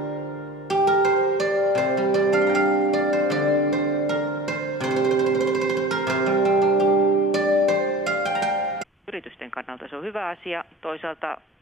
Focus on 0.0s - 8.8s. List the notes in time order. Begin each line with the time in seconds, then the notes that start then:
Already playing: D3 D4 F4 G4 A#4 C5 D5 F5
0.70 G4
0.87 A#4
1.05 C5
1.40 D5
1.75 C3 C5
1.97 G3
2.14 C4 D5
2.32 D4 F5
2.42 C6
2.47 G5 A#5
2.54 G4 F5
2.93 D5
3.13 C5
3.30 D3 D5
3.73 C5
4.09 A#4
4.48 C5
4.80 C3 C5
4.91 C5
4.96 C5
5.04 C5
5.11 C5
5.19 C5
5.26 C5
5.35 C5
5.40 C5
5.47 C5
5.55 C5
5.61 C5
5.69 C5
5.77 C5
5.91 A#4
6.07 C3 C5
6.26 G3
6.45 C4
6.53 C#5
6.62 D4 C5
6.80 G4
7.34 D5
7.68 C5
8.06 F5
8.25 G5
8.35 A#5
8.42 G5